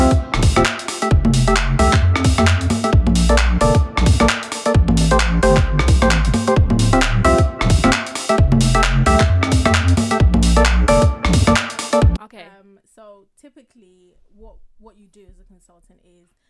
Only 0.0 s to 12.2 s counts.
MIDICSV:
0, 0, Header, 1, 4, 480
1, 0, Start_track
1, 0, Tempo, 454545
1, 1171, Time_signature, 4, 2, 24, 8
1, 12850, End_track
2, 0, Start_track
2, 0, Title_t, "Synth stab"
2, 0, Program_c, 0, 62
2, 0, Note_on_c, 0, 60, 96
2, 0, Note_on_c, 0, 65, 89
2, 0, Note_on_c, 0, 67, 86
2, 0, Note_on_c, 0, 76, 108
2, 134, Note_off_c, 0, 60, 0
2, 134, Note_off_c, 0, 65, 0
2, 134, Note_off_c, 0, 76, 0
2, 135, Note_off_c, 0, 67, 0
2, 596, Note_on_c, 0, 65, 88
2, 597, Note_on_c, 0, 60, 93
2, 597, Note_on_c, 0, 67, 86
2, 597, Note_on_c, 0, 76, 103
2, 667, Note_off_c, 0, 60, 0
2, 667, Note_off_c, 0, 65, 0
2, 667, Note_off_c, 0, 67, 0
2, 667, Note_off_c, 0, 76, 0
2, 1077, Note_on_c, 0, 57, 74
2, 1077, Note_on_c, 0, 67, 68
2, 1077, Note_on_c, 0, 76, 83
2, 1147, Note_off_c, 0, 57, 0
2, 1147, Note_off_c, 0, 67, 0
2, 1147, Note_off_c, 0, 76, 0
2, 1558, Note_on_c, 0, 57, 87
2, 1558, Note_on_c, 0, 67, 77
2, 1558, Note_on_c, 0, 76, 93
2, 1627, Note_off_c, 0, 57, 0
2, 1627, Note_off_c, 0, 67, 0
2, 1627, Note_off_c, 0, 76, 0
2, 1891, Note_on_c, 0, 67, 90
2, 1891, Note_on_c, 0, 76, 109
2, 1892, Note_on_c, 0, 57, 95
2, 2055, Note_off_c, 0, 57, 0
2, 2055, Note_off_c, 0, 67, 0
2, 2055, Note_off_c, 0, 76, 0
2, 2517, Note_on_c, 0, 67, 86
2, 2517, Note_on_c, 0, 76, 103
2, 2518, Note_on_c, 0, 57, 95
2, 2587, Note_off_c, 0, 57, 0
2, 2587, Note_off_c, 0, 67, 0
2, 2587, Note_off_c, 0, 76, 0
2, 2997, Note_on_c, 0, 57, 77
2, 2998, Note_on_c, 0, 67, 69
2, 2998, Note_on_c, 0, 76, 82
2, 3067, Note_off_c, 0, 57, 0
2, 3067, Note_off_c, 0, 67, 0
2, 3067, Note_off_c, 0, 76, 0
2, 3477, Note_on_c, 0, 58, 89
2, 3477, Note_on_c, 0, 69, 79
2, 3477, Note_on_c, 0, 74, 93
2, 3547, Note_off_c, 0, 58, 0
2, 3547, Note_off_c, 0, 69, 0
2, 3547, Note_off_c, 0, 74, 0
2, 3812, Note_on_c, 0, 58, 95
2, 3812, Note_on_c, 0, 69, 90
2, 3812, Note_on_c, 0, 74, 104
2, 3975, Note_off_c, 0, 58, 0
2, 3975, Note_off_c, 0, 69, 0
2, 3975, Note_off_c, 0, 74, 0
2, 4438, Note_on_c, 0, 58, 97
2, 4438, Note_on_c, 0, 69, 88
2, 4438, Note_on_c, 0, 74, 104
2, 4507, Note_off_c, 0, 58, 0
2, 4507, Note_off_c, 0, 69, 0
2, 4507, Note_off_c, 0, 74, 0
2, 4919, Note_on_c, 0, 58, 73
2, 4919, Note_on_c, 0, 69, 68
2, 4919, Note_on_c, 0, 74, 84
2, 4988, Note_off_c, 0, 58, 0
2, 4988, Note_off_c, 0, 69, 0
2, 4988, Note_off_c, 0, 74, 0
2, 5399, Note_on_c, 0, 72, 96
2, 5400, Note_on_c, 0, 57, 88
2, 5400, Note_on_c, 0, 67, 80
2, 5468, Note_off_c, 0, 57, 0
2, 5468, Note_off_c, 0, 67, 0
2, 5468, Note_off_c, 0, 72, 0
2, 5732, Note_on_c, 0, 67, 87
2, 5732, Note_on_c, 0, 72, 105
2, 5733, Note_on_c, 0, 57, 95
2, 5895, Note_off_c, 0, 67, 0
2, 5895, Note_off_c, 0, 72, 0
2, 5896, Note_off_c, 0, 57, 0
2, 6358, Note_on_c, 0, 57, 94
2, 6358, Note_on_c, 0, 67, 86
2, 6358, Note_on_c, 0, 72, 106
2, 6427, Note_off_c, 0, 57, 0
2, 6427, Note_off_c, 0, 72, 0
2, 6428, Note_off_c, 0, 67, 0
2, 6837, Note_on_c, 0, 67, 68
2, 6838, Note_on_c, 0, 57, 75
2, 6838, Note_on_c, 0, 72, 85
2, 6907, Note_off_c, 0, 57, 0
2, 6907, Note_off_c, 0, 67, 0
2, 6907, Note_off_c, 0, 72, 0
2, 7317, Note_on_c, 0, 60, 91
2, 7317, Note_on_c, 0, 65, 79
2, 7317, Note_on_c, 0, 67, 84
2, 7317, Note_on_c, 0, 76, 96
2, 7387, Note_off_c, 0, 60, 0
2, 7387, Note_off_c, 0, 65, 0
2, 7387, Note_off_c, 0, 67, 0
2, 7387, Note_off_c, 0, 76, 0
2, 7651, Note_on_c, 0, 60, 97
2, 7651, Note_on_c, 0, 65, 89
2, 7651, Note_on_c, 0, 67, 90
2, 7651, Note_on_c, 0, 76, 111
2, 7815, Note_off_c, 0, 60, 0
2, 7815, Note_off_c, 0, 65, 0
2, 7815, Note_off_c, 0, 67, 0
2, 7815, Note_off_c, 0, 76, 0
2, 8277, Note_on_c, 0, 60, 97
2, 8277, Note_on_c, 0, 65, 89
2, 8277, Note_on_c, 0, 67, 87
2, 8278, Note_on_c, 0, 76, 103
2, 8347, Note_off_c, 0, 60, 0
2, 8347, Note_off_c, 0, 65, 0
2, 8347, Note_off_c, 0, 67, 0
2, 8347, Note_off_c, 0, 76, 0
2, 8756, Note_on_c, 0, 57, 74
2, 8756, Note_on_c, 0, 67, 69
2, 8757, Note_on_c, 0, 76, 82
2, 8826, Note_off_c, 0, 57, 0
2, 8826, Note_off_c, 0, 67, 0
2, 8827, Note_off_c, 0, 76, 0
2, 9236, Note_on_c, 0, 57, 87
2, 9236, Note_on_c, 0, 67, 80
2, 9236, Note_on_c, 0, 76, 98
2, 9306, Note_off_c, 0, 57, 0
2, 9306, Note_off_c, 0, 67, 0
2, 9306, Note_off_c, 0, 76, 0
2, 9571, Note_on_c, 0, 57, 95
2, 9571, Note_on_c, 0, 67, 91
2, 9571, Note_on_c, 0, 76, 111
2, 9735, Note_off_c, 0, 57, 0
2, 9735, Note_off_c, 0, 67, 0
2, 9735, Note_off_c, 0, 76, 0
2, 10196, Note_on_c, 0, 57, 93
2, 10196, Note_on_c, 0, 76, 106
2, 10197, Note_on_c, 0, 67, 87
2, 10266, Note_off_c, 0, 57, 0
2, 10266, Note_off_c, 0, 76, 0
2, 10267, Note_off_c, 0, 67, 0
2, 10674, Note_on_c, 0, 57, 75
2, 10674, Note_on_c, 0, 76, 81
2, 10675, Note_on_c, 0, 67, 72
2, 10745, Note_off_c, 0, 57, 0
2, 10746, Note_off_c, 0, 67, 0
2, 10746, Note_off_c, 0, 76, 0
2, 11156, Note_on_c, 0, 58, 90
2, 11156, Note_on_c, 0, 74, 98
2, 11157, Note_on_c, 0, 69, 82
2, 11227, Note_off_c, 0, 58, 0
2, 11227, Note_off_c, 0, 69, 0
2, 11227, Note_off_c, 0, 74, 0
2, 11491, Note_on_c, 0, 58, 94
2, 11491, Note_on_c, 0, 69, 90
2, 11491, Note_on_c, 0, 74, 108
2, 11655, Note_off_c, 0, 58, 0
2, 11655, Note_off_c, 0, 69, 0
2, 11655, Note_off_c, 0, 74, 0
2, 12116, Note_on_c, 0, 58, 97
2, 12117, Note_on_c, 0, 69, 89
2, 12117, Note_on_c, 0, 74, 101
2, 12187, Note_off_c, 0, 58, 0
2, 12187, Note_off_c, 0, 69, 0
2, 12187, Note_off_c, 0, 74, 0
2, 12595, Note_on_c, 0, 74, 81
2, 12596, Note_on_c, 0, 58, 76
2, 12596, Note_on_c, 0, 69, 69
2, 12666, Note_off_c, 0, 58, 0
2, 12666, Note_off_c, 0, 74, 0
2, 12667, Note_off_c, 0, 69, 0
2, 12850, End_track
3, 0, Start_track
3, 0, Title_t, "Wobble bass"
3, 0, Program_c, 1, 39
3, 356, Note_on_c, 1, 26, 86
3, 452, Note_on_c, 1, 33, 94
3, 467, Note_off_c, 1, 26, 0
3, 557, Note_off_c, 1, 33, 0
3, 593, Note_on_c, 1, 26, 85
3, 663, Note_off_c, 1, 26, 0
3, 1173, Note_on_c, 1, 29, 96
3, 1850, Note_off_c, 1, 29, 0
3, 1890, Note_on_c, 1, 36, 80
3, 1996, Note_off_c, 1, 36, 0
3, 2130, Note_on_c, 1, 41, 98
3, 2808, Note_off_c, 1, 41, 0
3, 3092, Note_on_c, 1, 34, 98
3, 3769, Note_off_c, 1, 34, 0
3, 3812, Note_on_c, 1, 29, 80
3, 3917, Note_off_c, 1, 29, 0
3, 4197, Note_on_c, 1, 34, 88
3, 4291, Note_on_c, 1, 41, 96
3, 4307, Note_off_c, 1, 34, 0
3, 4396, Note_off_c, 1, 41, 0
3, 4436, Note_on_c, 1, 34, 85
3, 4504, Note_off_c, 1, 34, 0
3, 5010, Note_on_c, 1, 33, 98
3, 5689, Note_off_c, 1, 33, 0
3, 5732, Note_on_c, 1, 31, 78
3, 6118, Note_on_c, 1, 36, 82
3, 6134, Note_off_c, 1, 31, 0
3, 6357, Note_on_c, 1, 33, 97
3, 6372, Note_off_c, 1, 36, 0
3, 6596, Note_on_c, 1, 31, 102
3, 6612, Note_off_c, 1, 33, 0
3, 6664, Note_off_c, 1, 31, 0
3, 6931, Note_on_c, 1, 26, 92
3, 7609, Note_off_c, 1, 26, 0
3, 7651, Note_on_c, 1, 36, 82
3, 7756, Note_off_c, 1, 36, 0
3, 8037, Note_on_c, 1, 26, 87
3, 8131, Note_on_c, 1, 33, 92
3, 8147, Note_off_c, 1, 26, 0
3, 8236, Note_off_c, 1, 33, 0
3, 8277, Note_on_c, 1, 26, 87
3, 8345, Note_off_c, 1, 26, 0
3, 8851, Note_on_c, 1, 29, 95
3, 9529, Note_off_c, 1, 29, 0
3, 9569, Note_on_c, 1, 36, 81
3, 9675, Note_off_c, 1, 36, 0
3, 9810, Note_on_c, 1, 41, 97
3, 10488, Note_off_c, 1, 41, 0
3, 10771, Note_on_c, 1, 34, 101
3, 11449, Note_off_c, 1, 34, 0
3, 11490, Note_on_c, 1, 29, 80
3, 11596, Note_off_c, 1, 29, 0
3, 11877, Note_on_c, 1, 34, 87
3, 11971, Note_on_c, 1, 41, 97
3, 11987, Note_off_c, 1, 34, 0
3, 12076, Note_off_c, 1, 41, 0
3, 12118, Note_on_c, 1, 34, 89
3, 12185, Note_off_c, 1, 34, 0
3, 12690, Note_on_c, 1, 33, 97
3, 12850, Note_off_c, 1, 33, 0
3, 12850, End_track
4, 0, Start_track
4, 0, Title_t, "Drums"
4, 116, Note_on_c, 9, 42, 64
4, 118, Note_on_c, 9, 36, 106
4, 222, Note_off_c, 9, 42, 0
4, 223, Note_off_c, 9, 36, 0
4, 355, Note_on_c, 9, 37, 68
4, 449, Note_on_c, 9, 46, 113
4, 452, Note_on_c, 9, 36, 106
4, 461, Note_off_c, 9, 37, 0
4, 555, Note_off_c, 9, 46, 0
4, 557, Note_off_c, 9, 36, 0
4, 596, Note_on_c, 9, 37, 58
4, 596, Note_on_c, 9, 42, 65
4, 596, Note_on_c, 9, 63, 73
4, 689, Note_on_c, 9, 39, 111
4, 701, Note_off_c, 9, 37, 0
4, 701, Note_off_c, 9, 42, 0
4, 701, Note_off_c, 9, 63, 0
4, 795, Note_off_c, 9, 39, 0
4, 837, Note_on_c, 9, 42, 52
4, 932, Note_on_c, 9, 37, 33
4, 932, Note_on_c, 9, 46, 95
4, 942, Note_off_c, 9, 42, 0
4, 1038, Note_off_c, 9, 37, 0
4, 1038, Note_off_c, 9, 46, 0
4, 1077, Note_on_c, 9, 42, 63
4, 1172, Note_on_c, 9, 36, 120
4, 1183, Note_off_c, 9, 42, 0
4, 1277, Note_off_c, 9, 36, 0
4, 1318, Note_on_c, 9, 63, 74
4, 1411, Note_on_c, 9, 46, 104
4, 1423, Note_off_c, 9, 63, 0
4, 1516, Note_off_c, 9, 46, 0
4, 1558, Note_on_c, 9, 42, 61
4, 1651, Note_on_c, 9, 39, 121
4, 1663, Note_off_c, 9, 42, 0
4, 1757, Note_off_c, 9, 39, 0
4, 1892, Note_on_c, 9, 46, 92
4, 1997, Note_off_c, 9, 46, 0
4, 2038, Note_on_c, 9, 36, 107
4, 2038, Note_on_c, 9, 39, 61
4, 2038, Note_on_c, 9, 42, 60
4, 2143, Note_off_c, 9, 36, 0
4, 2144, Note_off_c, 9, 39, 0
4, 2144, Note_off_c, 9, 42, 0
4, 2277, Note_on_c, 9, 37, 67
4, 2370, Note_on_c, 9, 46, 110
4, 2371, Note_on_c, 9, 36, 112
4, 2382, Note_off_c, 9, 37, 0
4, 2476, Note_off_c, 9, 46, 0
4, 2477, Note_off_c, 9, 36, 0
4, 2515, Note_on_c, 9, 37, 56
4, 2515, Note_on_c, 9, 42, 63
4, 2515, Note_on_c, 9, 63, 72
4, 2609, Note_on_c, 9, 39, 121
4, 2621, Note_off_c, 9, 37, 0
4, 2621, Note_off_c, 9, 42, 0
4, 2621, Note_off_c, 9, 63, 0
4, 2714, Note_off_c, 9, 39, 0
4, 2756, Note_on_c, 9, 42, 49
4, 2852, Note_on_c, 9, 37, 32
4, 2852, Note_on_c, 9, 46, 92
4, 2852, Note_on_c, 9, 63, 77
4, 2862, Note_off_c, 9, 42, 0
4, 2957, Note_off_c, 9, 37, 0
4, 2957, Note_off_c, 9, 46, 0
4, 2957, Note_off_c, 9, 63, 0
4, 2999, Note_on_c, 9, 42, 61
4, 3091, Note_on_c, 9, 36, 118
4, 3104, Note_off_c, 9, 42, 0
4, 3196, Note_off_c, 9, 36, 0
4, 3238, Note_on_c, 9, 63, 75
4, 3331, Note_on_c, 9, 46, 102
4, 3344, Note_off_c, 9, 63, 0
4, 3436, Note_off_c, 9, 46, 0
4, 3477, Note_on_c, 9, 42, 60
4, 3570, Note_on_c, 9, 39, 122
4, 3583, Note_off_c, 9, 42, 0
4, 3676, Note_off_c, 9, 39, 0
4, 3810, Note_on_c, 9, 46, 87
4, 3915, Note_off_c, 9, 46, 0
4, 3957, Note_on_c, 9, 36, 110
4, 3957, Note_on_c, 9, 42, 60
4, 4062, Note_off_c, 9, 36, 0
4, 4063, Note_off_c, 9, 42, 0
4, 4197, Note_on_c, 9, 37, 69
4, 4290, Note_on_c, 9, 46, 104
4, 4291, Note_on_c, 9, 36, 112
4, 4302, Note_off_c, 9, 37, 0
4, 4396, Note_off_c, 9, 36, 0
4, 4396, Note_off_c, 9, 46, 0
4, 4436, Note_on_c, 9, 37, 58
4, 4436, Note_on_c, 9, 42, 61
4, 4436, Note_on_c, 9, 63, 77
4, 4531, Note_on_c, 9, 39, 121
4, 4542, Note_off_c, 9, 37, 0
4, 4542, Note_off_c, 9, 42, 0
4, 4542, Note_off_c, 9, 63, 0
4, 4636, Note_off_c, 9, 39, 0
4, 4677, Note_on_c, 9, 42, 49
4, 4771, Note_on_c, 9, 37, 30
4, 4771, Note_on_c, 9, 46, 86
4, 4782, Note_off_c, 9, 42, 0
4, 4876, Note_off_c, 9, 37, 0
4, 4876, Note_off_c, 9, 46, 0
4, 4916, Note_on_c, 9, 42, 60
4, 5011, Note_on_c, 9, 36, 122
4, 5022, Note_off_c, 9, 42, 0
4, 5117, Note_off_c, 9, 36, 0
4, 5156, Note_on_c, 9, 63, 80
4, 5250, Note_on_c, 9, 46, 99
4, 5262, Note_off_c, 9, 63, 0
4, 5356, Note_off_c, 9, 46, 0
4, 5396, Note_on_c, 9, 42, 61
4, 5490, Note_on_c, 9, 39, 119
4, 5502, Note_off_c, 9, 42, 0
4, 5595, Note_off_c, 9, 39, 0
4, 5731, Note_on_c, 9, 46, 87
4, 5836, Note_off_c, 9, 46, 0
4, 5877, Note_on_c, 9, 36, 108
4, 5877, Note_on_c, 9, 39, 65
4, 5877, Note_on_c, 9, 42, 65
4, 5982, Note_off_c, 9, 39, 0
4, 5982, Note_off_c, 9, 42, 0
4, 5983, Note_off_c, 9, 36, 0
4, 6118, Note_on_c, 9, 37, 67
4, 6210, Note_on_c, 9, 46, 101
4, 6211, Note_on_c, 9, 36, 104
4, 6223, Note_off_c, 9, 37, 0
4, 6316, Note_off_c, 9, 46, 0
4, 6317, Note_off_c, 9, 36, 0
4, 6356, Note_on_c, 9, 37, 56
4, 6356, Note_on_c, 9, 42, 64
4, 6356, Note_on_c, 9, 63, 81
4, 6452, Note_on_c, 9, 39, 116
4, 6462, Note_off_c, 9, 37, 0
4, 6462, Note_off_c, 9, 42, 0
4, 6462, Note_off_c, 9, 63, 0
4, 6557, Note_off_c, 9, 39, 0
4, 6597, Note_on_c, 9, 42, 51
4, 6691, Note_on_c, 9, 37, 32
4, 6691, Note_on_c, 9, 46, 86
4, 6691, Note_on_c, 9, 63, 83
4, 6703, Note_off_c, 9, 42, 0
4, 6797, Note_off_c, 9, 37, 0
4, 6797, Note_off_c, 9, 46, 0
4, 6797, Note_off_c, 9, 63, 0
4, 6837, Note_on_c, 9, 42, 60
4, 6932, Note_on_c, 9, 36, 117
4, 6943, Note_off_c, 9, 42, 0
4, 7037, Note_off_c, 9, 36, 0
4, 7077, Note_on_c, 9, 63, 82
4, 7172, Note_on_c, 9, 46, 99
4, 7182, Note_off_c, 9, 63, 0
4, 7277, Note_off_c, 9, 46, 0
4, 7318, Note_on_c, 9, 42, 64
4, 7412, Note_on_c, 9, 39, 121
4, 7423, Note_off_c, 9, 42, 0
4, 7517, Note_off_c, 9, 39, 0
4, 7651, Note_on_c, 9, 46, 86
4, 7757, Note_off_c, 9, 46, 0
4, 7798, Note_on_c, 9, 36, 107
4, 7798, Note_on_c, 9, 42, 67
4, 7903, Note_off_c, 9, 36, 0
4, 7903, Note_off_c, 9, 42, 0
4, 8036, Note_on_c, 9, 37, 65
4, 8130, Note_on_c, 9, 46, 102
4, 8131, Note_on_c, 9, 36, 103
4, 8142, Note_off_c, 9, 37, 0
4, 8236, Note_off_c, 9, 46, 0
4, 8237, Note_off_c, 9, 36, 0
4, 8277, Note_on_c, 9, 37, 53
4, 8277, Note_on_c, 9, 42, 65
4, 8277, Note_on_c, 9, 63, 85
4, 8370, Note_on_c, 9, 39, 116
4, 8383, Note_off_c, 9, 37, 0
4, 8383, Note_off_c, 9, 42, 0
4, 8383, Note_off_c, 9, 63, 0
4, 8475, Note_off_c, 9, 39, 0
4, 8517, Note_on_c, 9, 42, 53
4, 8611, Note_on_c, 9, 37, 30
4, 8611, Note_on_c, 9, 46, 92
4, 8623, Note_off_c, 9, 42, 0
4, 8716, Note_off_c, 9, 37, 0
4, 8716, Note_off_c, 9, 46, 0
4, 8756, Note_on_c, 9, 42, 64
4, 8851, Note_on_c, 9, 36, 112
4, 8862, Note_off_c, 9, 42, 0
4, 8957, Note_off_c, 9, 36, 0
4, 8996, Note_on_c, 9, 63, 83
4, 9089, Note_on_c, 9, 46, 107
4, 9101, Note_off_c, 9, 63, 0
4, 9194, Note_off_c, 9, 46, 0
4, 9236, Note_on_c, 9, 42, 67
4, 9329, Note_on_c, 9, 39, 112
4, 9341, Note_off_c, 9, 42, 0
4, 9434, Note_off_c, 9, 39, 0
4, 9569, Note_on_c, 9, 46, 89
4, 9674, Note_off_c, 9, 46, 0
4, 9714, Note_on_c, 9, 39, 57
4, 9714, Note_on_c, 9, 42, 68
4, 9717, Note_on_c, 9, 36, 107
4, 9820, Note_off_c, 9, 39, 0
4, 9820, Note_off_c, 9, 42, 0
4, 9823, Note_off_c, 9, 36, 0
4, 9956, Note_on_c, 9, 37, 65
4, 10050, Note_on_c, 9, 46, 108
4, 10051, Note_on_c, 9, 36, 101
4, 10062, Note_off_c, 9, 37, 0
4, 10155, Note_off_c, 9, 46, 0
4, 10156, Note_off_c, 9, 36, 0
4, 10195, Note_on_c, 9, 37, 54
4, 10195, Note_on_c, 9, 42, 70
4, 10195, Note_on_c, 9, 63, 87
4, 10289, Note_on_c, 9, 39, 109
4, 10301, Note_off_c, 9, 37, 0
4, 10301, Note_off_c, 9, 42, 0
4, 10301, Note_off_c, 9, 63, 0
4, 10395, Note_off_c, 9, 39, 0
4, 10436, Note_on_c, 9, 42, 54
4, 10530, Note_on_c, 9, 37, 30
4, 10530, Note_on_c, 9, 46, 92
4, 10530, Note_on_c, 9, 63, 83
4, 10542, Note_off_c, 9, 42, 0
4, 10636, Note_off_c, 9, 37, 0
4, 10636, Note_off_c, 9, 46, 0
4, 10636, Note_off_c, 9, 63, 0
4, 10676, Note_on_c, 9, 42, 67
4, 10771, Note_on_c, 9, 36, 107
4, 10781, Note_off_c, 9, 42, 0
4, 10877, Note_off_c, 9, 36, 0
4, 10917, Note_on_c, 9, 63, 82
4, 11010, Note_on_c, 9, 46, 108
4, 11022, Note_off_c, 9, 63, 0
4, 11116, Note_off_c, 9, 46, 0
4, 11157, Note_on_c, 9, 42, 66
4, 11250, Note_on_c, 9, 39, 116
4, 11262, Note_off_c, 9, 42, 0
4, 11356, Note_off_c, 9, 39, 0
4, 11490, Note_on_c, 9, 46, 96
4, 11596, Note_off_c, 9, 46, 0
4, 11636, Note_on_c, 9, 36, 103
4, 11636, Note_on_c, 9, 42, 68
4, 11742, Note_off_c, 9, 36, 0
4, 11742, Note_off_c, 9, 42, 0
4, 11876, Note_on_c, 9, 37, 65
4, 11968, Note_on_c, 9, 46, 110
4, 11970, Note_on_c, 9, 36, 100
4, 11981, Note_off_c, 9, 37, 0
4, 12074, Note_off_c, 9, 46, 0
4, 12076, Note_off_c, 9, 36, 0
4, 12115, Note_on_c, 9, 37, 56
4, 12115, Note_on_c, 9, 42, 70
4, 12115, Note_on_c, 9, 63, 84
4, 12209, Note_on_c, 9, 39, 113
4, 12221, Note_off_c, 9, 37, 0
4, 12221, Note_off_c, 9, 42, 0
4, 12221, Note_off_c, 9, 63, 0
4, 12314, Note_off_c, 9, 39, 0
4, 12355, Note_on_c, 9, 42, 53
4, 12448, Note_on_c, 9, 37, 30
4, 12448, Note_on_c, 9, 46, 95
4, 12461, Note_off_c, 9, 42, 0
4, 12554, Note_off_c, 9, 37, 0
4, 12554, Note_off_c, 9, 46, 0
4, 12595, Note_on_c, 9, 42, 68
4, 12690, Note_on_c, 9, 36, 115
4, 12701, Note_off_c, 9, 42, 0
4, 12796, Note_off_c, 9, 36, 0
4, 12850, End_track
0, 0, End_of_file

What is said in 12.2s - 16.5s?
Okay. Um, so typically, what what you do as a consultant is